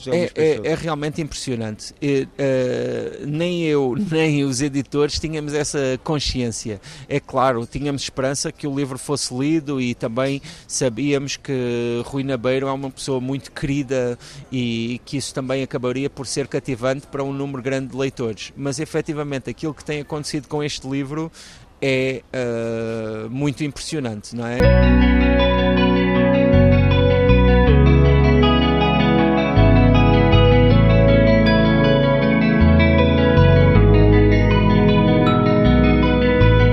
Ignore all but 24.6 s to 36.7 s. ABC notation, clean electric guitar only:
X:1
M:4/4
L:1/16
Q:1/4=79
K:Bmix
V:1 name="Clean electric guitar"
B,, C B, C B B, B B, B,, C B, C B B, B B, | C, E B, E G B, G B, C, E B, E G B, G B, | A, E C E B C B C A, E C E B C B C | G,, D B, D B B, B B, G,, D B, D B B, B B, |]